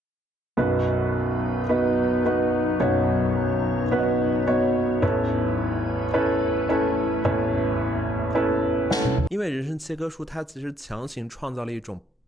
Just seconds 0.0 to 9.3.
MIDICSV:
0, 0, Header, 1, 4, 480
1, 0, Start_track
1, 0, Key_signature, 5, "major"
1, 0, Tempo, 556070
1, 496, Time_signature, 4, 2, 24, 8
1, 8005, End_track
2, 0, Start_track
2, 0, Title_t, "Upright piano"
2, 0, Program_c, 0, 0
2, 492, Note_on_c, 0, 59, 60
2, 497, Note_on_c, 0, 42, 55
2, 499, Note_on_c, 0, 35, 49
2, 501, Note_on_c, 0, 63, 52
2, 501, Note_on_c, 0, 66, 55
2, 504, Note_on_c, 0, 71, 67
2, 663, Control_c, 0, 64, 127
2, 1381, Note_off_c, 0, 59, 0
2, 1385, Note_off_c, 0, 63, 0
2, 1385, Note_off_c, 0, 66, 0
2, 1386, Note_off_c, 0, 71, 0
2, 1460, Note_on_c, 0, 59, 57
2, 1462, Note_on_c, 0, 63, 54
2, 1463, Note_on_c, 0, 66, 53
2, 1467, Note_on_c, 0, 71, 61
2, 1902, Note_off_c, 0, 59, 0
2, 1902, Note_off_c, 0, 63, 0
2, 1903, Note_off_c, 0, 66, 0
2, 1905, Note_off_c, 0, 71, 0
2, 1942, Note_on_c, 0, 59, 53
2, 1945, Note_on_c, 0, 63, 49
2, 1948, Note_on_c, 0, 66, 50
2, 1949, Note_on_c, 0, 71, 59
2, 2382, Note_off_c, 0, 42, 0
2, 2383, Note_off_c, 0, 35, 0
2, 2383, Note_off_c, 0, 59, 0
2, 2384, Note_off_c, 0, 63, 0
2, 2385, Note_off_c, 0, 66, 0
2, 2386, Note_off_c, 0, 71, 0
2, 2416, Note_on_c, 0, 59, 63
2, 2418, Note_on_c, 0, 42, 50
2, 2420, Note_on_c, 0, 35, 52
2, 2421, Note_on_c, 0, 63, 54
2, 2421, Note_on_c, 0, 66, 55
2, 2421, Note_on_c, 0, 73, 70
2, 3303, Note_off_c, 0, 59, 0
2, 3305, Note_off_c, 0, 63, 0
2, 3305, Note_off_c, 0, 66, 0
2, 3305, Note_off_c, 0, 73, 0
2, 3379, Note_on_c, 0, 59, 64
2, 3379, Note_on_c, 0, 61, 44
2, 3385, Note_on_c, 0, 66, 56
2, 3385, Note_on_c, 0, 71, 70
2, 3434, Note_off_c, 0, 61, 0
2, 3441, Note_on_c, 0, 63, 58
2, 3821, Note_off_c, 0, 59, 0
2, 3824, Note_off_c, 0, 66, 0
2, 3824, Note_off_c, 0, 71, 0
2, 3845, Note_off_c, 0, 63, 0
2, 3858, Note_on_c, 0, 63, 49
2, 3860, Note_on_c, 0, 59, 52
2, 3863, Note_on_c, 0, 66, 52
2, 3864, Note_on_c, 0, 73, 63
2, 4300, Note_off_c, 0, 63, 0
2, 4301, Note_off_c, 0, 59, 0
2, 4302, Note_off_c, 0, 42, 0
2, 4303, Note_off_c, 0, 35, 0
2, 4303, Note_off_c, 0, 66, 0
2, 4303, Note_off_c, 0, 73, 0
2, 4335, Note_on_c, 0, 64, 59
2, 4336, Note_on_c, 0, 61, 62
2, 4337, Note_on_c, 0, 40, 56
2, 4338, Note_on_c, 0, 33, 55
2, 4339, Note_on_c, 0, 71, 69
2, 4342, Note_on_c, 0, 69, 62
2, 4348, Control_c, 0, 64, 0
2, 4504, Control_c, 0, 64, 127
2, 5221, Note_off_c, 0, 64, 0
2, 5222, Note_off_c, 0, 61, 0
2, 5224, Note_off_c, 0, 71, 0
2, 5225, Note_off_c, 0, 69, 0
2, 5299, Note_on_c, 0, 61, 64
2, 5300, Note_on_c, 0, 71, 74
2, 5301, Note_on_c, 0, 64, 55
2, 5304, Note_on_c, 0, 69, 61
2, 5740, Note_off_c, 0, 61, 0
2, 5740, Note_off_c, 0, 71, 0
2, 5741, Note_off_c, 0, 64, 0
2, 5743, Note_off_c, 0, 69, 0
2, 5777, Note_on_c, 0, 61, 61
2, 5779, Note_on_c, 0, 69, 53
2, 5782, Note_on_c, 0, 64, 52
2, 5786, Note_on_c, 0, 71, 62
2, 6219, Note_off_c, 0, 61, 0
2, 6220, Note_off_c, 0, 69, 0
2, 6221, Note_off_c, 0, 33, 0
2, 6221, Note_off_c, 0, 40, 0
2, 6222, Note_off_c, 0, 64, 0
2, 6224, Note_off_c, 0, 71, 0
2, 6258, Note_on_c, 0, 40, 58
2, 6258, Note_on_c, 0, 64, 57
2, 6258, Note_on_c, 0, 69, 59
2, 6259, Note_on_c, 0, 33, 55
2, 6259, Note_on_c, 0, 61, 68
2, 6260, Note_on_c, 0, 71, 70
2, 7142, Note_off_c, 0, 61, 0
2, 7142, Note_off_c, 0, 64, 0
2, 7142, Note_off_c, 0, 69, 0
2, 7143, Note_off_c, 0, 71, 0
2, 7207, Note_on_c, 0, 61, 62
2, 7210, Note_on_c, 0, 64, 61
2, 7211, Note_on_c, 0, 71, 68
2, 7215, Note_on_c, 0, 69, 57
2, 7653, Note_off_c, 0, 61, 0
2, 7655, Note_off_c, 0, 64, 0
2, 7655, Note_off_c, 0, 71, 0
2, 7657, Note_off_c, 0, 69, 0
2, 7687, Note_on_c, 0, 61, 57
2, 7690, Note_on_c, 0, 64, 52
2, 7690, Note_on_c, 0, 78, 55
2, 7693, Note_on_c, 0, 69, 56
2, 7697, Note_on_c, 0, 71, 64
2, 8005, Note_off_c, 0, 33, 0
2, 8005, Note_off_c, 0, 40, 0
2, 8005, Note_off_c, 0, 61, 0
2, 8005, Note_off_c, 0, 64, 0
2, 8005, Note_off_c, 0, 69, 0
2, 8005, Note_off_c, 0, 71, 0
2, 8005, Note_off_c, 0, 78, 0
2, 8005, End_track
3, 0, Start_track
3, 0, Title_t, "Ambient pad"
3, 0, Program_c, 1, 92
3, 493, Note_on_c, 1, 71, 71
3, 497, Note_on_c, 1, 63, 58
3, 498, Note_on_c, 1, 54, 64
3, 498, Note_on_c, 1, 59, 58
3, 2396, Note_off_c, 1, 71, 0
3, 2417, Note_on_c, 1, 73, 73
3, 4302, Note_off_c, 1, 54, 0
3, 4302, Note_off_c, 1, 59, 0
3, 4302, Note_off_c, 1, 63, 0
3, 4317, Note_off_c, 1, 73, 0
3, 4326, Note_on_c, 1, 57, 65
3, 4326, Note_on_c, 1, 71, 77
3, 4327, Note_on_c, 1, 64, 61
3, 4333, Note_on_c, 1, 61, 60
3, 8005, Note_off_c, 1, 57, 0
3, 8005, Note_off_c, 1, 61, 0
3, 8005, Note_off_c, 1, 64, 0
3, 8005, Note_off_c, 1, 71, 0
3, 8005, End_track
4, 0, Start_track
4, 0, Title_t, "Drums"
4, 7692, Note_on_c, 9, 38, 43
4, 7778, Note_off_c, 9, 38, 0
4, 7811, Note_on_c, 9, 48, 43
4, 7897, Note_off_c, 9, 48, 0
4, 7926, Note_on_c, 9, 45, 65
4, 8005, Note_off_c, 9, 45, 0
4, 8005, End_track
0, 0, End_of_file